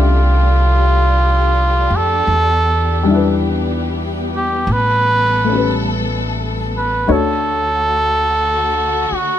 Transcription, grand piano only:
Already playing: G3 D4 F4 G4 A4 E5
3.03 G3 D4
3.10 E4 B4
5.44 A3
5.48 C#4 G4
5.55 B4
7.07 A3 D4 F#4 C#5

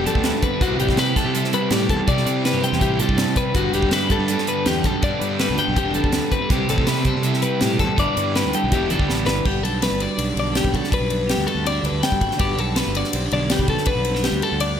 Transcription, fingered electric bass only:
0.05 G2
0.15 D2
0.61 C2
0.80 A1
1.16 C3
1.25 C3
1.71 A2
1.90 E2
2.08 C3
2.26 C3
2.53 G2
2.73 E2
2.81 A1
2.99 C3
3.09 G2
3.55 G1
3.73 E1
4.10 G2
4.19 G2
4.66 E2
4.84 B1
5.03 G2
5.21 G2
5.50 D2
5.68 B1
5.77 E1
5.97 G2
6.04 D2
6.50 C2
6.70 A1
7.05 C3
7.16 C3
7.62 A2
7.79 E2
7.98 G1
8.17 G2
8.45 D2
8.64 B1
8.72 E1
8.91 G2
9.00 D2
9.09 A1
9.26 G1
9.45 G1
9.62 B1
9.90 G1
10.18 B1
10.36 B1
10.64 B1
11.00 B1
11.37 D2
11.55 D2
11.83 D2
11.92 D2
12.12 G2
12.21 G1
12.40 G1
12.58 B1
12.87 G1
13.13 B1
13.32 B1
13.59 B1
13.96 B1
14.32 D2
14.52 D2

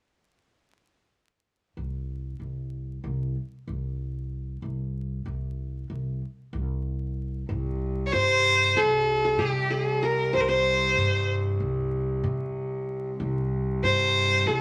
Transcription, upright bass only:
1.77 C2
2.40 C2
3.04 C2
3.67 C2
4.62 C2
5.26 C2
5.90 C2
6.53 C2
7.49 C2
8.13 G2
8.76 C2
9.38 C3
10.34 C2
10.96 G2
11.60 C2
12.24 C3
13.20 C2
13.82 G2
14.46 C2

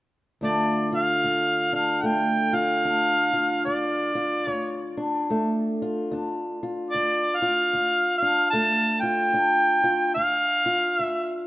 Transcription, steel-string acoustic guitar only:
0.41 D2 D3 A3 D4 F4
0.92 F4
1.24 D2
1.73 D4
2.03 D2 A3
2.53 F4
2.85 D2 D4
3.33 F4
3.66 D2
4.15 F4
4.47 D2
4.97 D4
5.30 D2 A3
5.82 F4
6.11 D2 D4
6.63 F4
6.94 D2
7.42 F4
7.73 D2
8.22 D4
8.53 D2 A3
9.03 F4
9.33 D2 D4
9.84 F4
10.16 D2
10.66 F4
10.99 D2

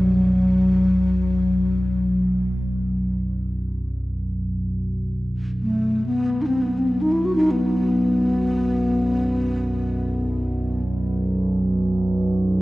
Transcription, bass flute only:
Already playing: F#3
5.62 A3
6.06 B3
6.42 D#4
6.46 C4
6.62 B3
6.77 C4
6.88 B3
7.01 D#4
7.12 E4
7.25 F#4
7.36 D#4
7.51 B3

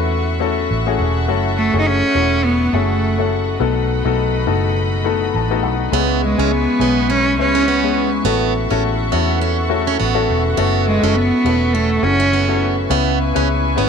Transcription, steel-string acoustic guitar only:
5.93 B3
6.39 C#4
6.81 B3
7.10 C#4
7.55 C#4
7.68 B3
8.25 B3
8.70 C#4
9.12 B3
9.41 C#4
9.87 C#4
10.00 B3
10.57 B3
11.04 C#4
11.46 B3
11.75 C#4
12.20 C#4
12.33 B3
12.91 B3
13.36 C#4
13.78 B3

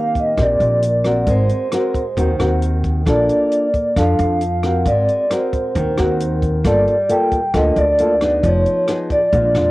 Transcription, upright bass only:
0.37 A#1
0.60 A#1
1.27 G#1
2.17 D#2
2.40 D#2
3.07 A#1
3.96 F2
4.19 F2
4.86 G#1
5.76 D#2
5.98 D#2
6.65 G1
7.54 D2
7.76 D2
8.43 F1
9.33 A#1
9.55 F2

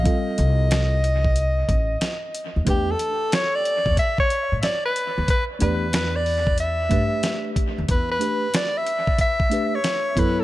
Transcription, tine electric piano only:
0.03 G3 C4 F4 A4
2.65 A3 D4 G4 B4
5.59 A3 D4 G4 D5
6.89 A3 D4 G4 B4
8.19 A3 D4 G4 B4
9.50 A3 D4 G4 B4
10.16 B3 E4 A4 C#5

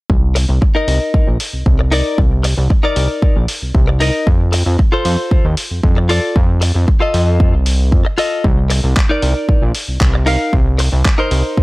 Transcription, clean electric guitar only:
0.35 muted clean electric guitar stroke
0.49 muted clean electric guitar stroke
0.61 muted clean electric guitar stroke
0.75 D#4 A#4 D#5
1.79 muted clean electric guitar stroke
1.91 D#4 A#4 D5
2.43 muted clean electric guitar stroke
2.57 muted clean electric guitar stroke
2.70 muted clean electric guitar stroke
2.83 D#4 A#4 D5
3.87 muted clean electric guitar stroke
4.00 D#4 A#4 D#5
4.52 muted clean electric guitar stroke
4.66 muted clean electric guitar stroke
4.78 muted clean electric guitar stroke
4.92 F4 A4 C5
5.96 muted clean electric guitar stroke
6.09 F4 A4 D5
6.61 muted clean electric guitar stroke
6.74 muted clean electric guitar stroke
6.87 muted clean electric guitar stroke
7.00 F4 A4 D#5
8.05 muted clean electric guitar stroke
8.18 F4 A4 D#5
8.70 muted clean electric guitar stroke
8.83 muted clean electric guitar stroke
8.96 muted clean electric guitar stroke
9.09 D#4 A#4 D5
10.14 muted clean electric guitar stroke
10.26 D#4 A#4 F5
10.78 muted clean electric guitar stroke
10.92 muted clean electric guitar stroke
11.05 muted clean electric guitar stroke
11.18 D#4 A#4 C5

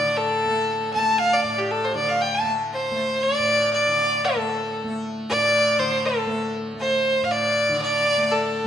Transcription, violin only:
Already playing: D5
0.17 A4
0.94 A5
1.18 F5
1.33 D5
1.58 G4
1.71 A4
1.84 C5
1.95 D5
2.09 F5
2.21 G5
2.35 A5
2.73 C5
3.23 D5
3.73 D5
4.24 A4
5.29 D5
5.79 C5
6.05 A4
6.80 C5
7.24 F5
7.31 D5
7.82 D5
8.32 A4

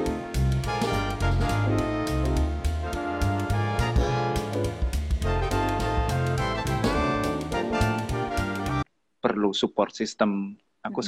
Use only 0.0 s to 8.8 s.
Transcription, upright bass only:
0.06 D2
0.23 muted upright bass stroke
0.34 C2
0.63 A#1
0.92 G1
1.21 F1
1.49 G#1
1.78 A1
2.07 C2
2.35 D2
2.64 D#2
2.93 F2
3.21 G2
3.49 G#2
3.78 A#2
4.06 B2
4.35 G#2
4.64 E2
4.93 D2
5.21 F1
5.51 G1
5.79 A1
6.08 F1
6.37 A1
6.65 C2
6.75 A1
6.84 G1
6.94 D2
7.03 C2
7.13 A1
7.23 D#2
7.52 G2
7.69 muted upright bass stroke
7.80 A2
8.09 A#2
8.27 muted upright bass stroke
8.37 G2
8.66 C2

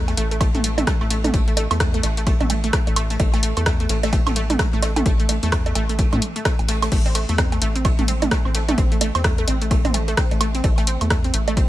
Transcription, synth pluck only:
0.08 A3
0.17 A3
0.31 A3
0.41 A3
0.55 A3
0.64 A3
0.78 A3
0.87 A3
1.01 A3
1.10 A3
1.24 A3
1.34 A3
1.48 A3
1.57 A3
1.71 A3
1.80 A3
1.94 A3
2.04 A3
2.17 A3
2.27 A3
2.41 A3
2.50 A3
2.64 A3
2.73 A3
2.87 A3
2.97 A3
3.10 A3
3.20 A3
3.34 A3
3.43 A3
3.57 A3
3.66 A3
3.80 A3
3.90 A3
4.03 A3
4.13 A3
4.27 A3
4.36 A3
4.50 A3
4.59 A3
4.73 A3
4.83 A3
4.96 A3
5.06 A3
5.20 A3
5.29 A3
5.43 A3
5.52 A3
5.66 A3
5.75 A3
5.89 A3
5.99 A3
6.13 A3
6.36 A3
6.45 A3
6.69 A3
6.83 A3
6.92 A3
7.06 C4
7.15 A3
7.29 A3
7.38 C4
7.52 A3
7.62 A3
7.76 C4
7.85 A3
7.99 A3
8.08 C4
8.22 A3
8.31 A3
8.45 C4
8.55 A3
8.69 A3
8.78 C4
8.92 A3
9.01 A3
9.15 C4
9.24 A3
9.38 A3
9.48 C4
9.62 A3
9.71 A3
9.85 C4
9.94 A3
10.08 A3
10.17 C4
10.31 A3
10.41 A3
10.55 C4
10.64 A3
10.78 A3
10.87 C4
11.01 A3
11.10 A3
11.24 C4
11.34 A3
11.48 A3
11.57 C4

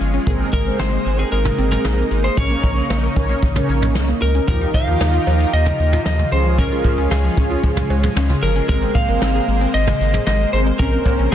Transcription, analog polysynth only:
0.27 C4 G#4 A#4
0.66 C4 G#4 C5
1.58 C4 G#4 A#4
2.37 C#4 A#4 C#5
3.16 C#4 A#4 C#5
3.56 C#4 A#4 C#5
4.48 D#4 F4 G4
4.87 D#4 F4 A#4
6.32 C#4 F4 G#4
6.71 C#4 F4 G#4
7.37 C#4 F4 G#4
8.69 C4 G#4 A#4
9.08 C4 G#4 A#4
10.53 C4 G#4 A#4
10.79 C4 C#4 A#4
10.93 C4 C#4 A#4

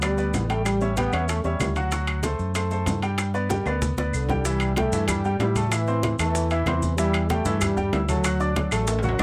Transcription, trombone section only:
0.00 G3
0.48 A3
0.64 G3
0.96 B3
1.27 A3
1.44 G3
4.13 D3
4.45 G3
4.77 A3
5.08 G3
5.40 G3
5.72 E3
6.19 E3
6.66 E3
6.97 G3
7.29 A3
7.61 G3
8.08 F#3
8.56 F#3
8.87 A3
9.03 F#3

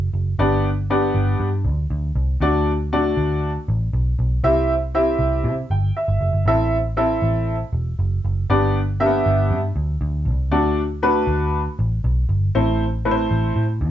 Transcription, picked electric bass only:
0.13 F#1
0.39 G1
1.15 G1
1.40 G2
1.64 D2
1.90 D2
2.15 C2
2.40 D2
3.17 D2
3.68 A1
3.93 B1
4.19 B1
4.44 C2
5.19 C2
5.44 C3
5.70 G1
6.08 G1
6.21 F#1
6.33 G1
6.45 A1
7.22 A1
7.73 E1
7.99 F#1
8.25 F#1
8.50 G1
9.26 G1
9.51 G2
9.76 D2
10.01 D2
10.25 C2
10.51 D2
11.27 D2
11.79 A1
12.04 B1
12.29 G1
12.55 A1
13.31 A1
13.56 A2
13.81 E2

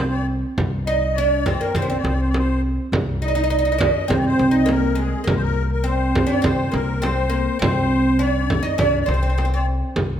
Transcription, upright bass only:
Already playing: C2
0.58 C2
1.74 C2
2.04 C2
2.92 C2
4.10 C2
4.39 C2
5.27 C2
6.44 C2
6.73 C2
7.62 C2
8.79 C2
9.08 C2
9.97 C2

